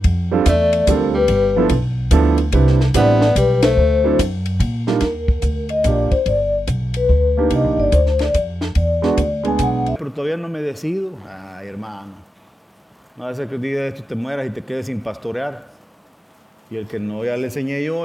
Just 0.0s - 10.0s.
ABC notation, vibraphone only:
X:1
M:3/4
L:1/8
Q:"Swing" 1/4=145
K:G
V:1 name="Vibraphone"
z2 d2 _B =B- | B2 z4 | z2 d2 B c- | c2 z4 |
[K:Cm] B3 e d c | d z2 =B3 | e d c d z2 | d3 ^g ^f =e |]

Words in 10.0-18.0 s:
pero todavía no me decido. Ay, hermano. No va a ser que un día de esto te mueras y te quedes sin pastorear. Y el que no, ya le enseñé yo,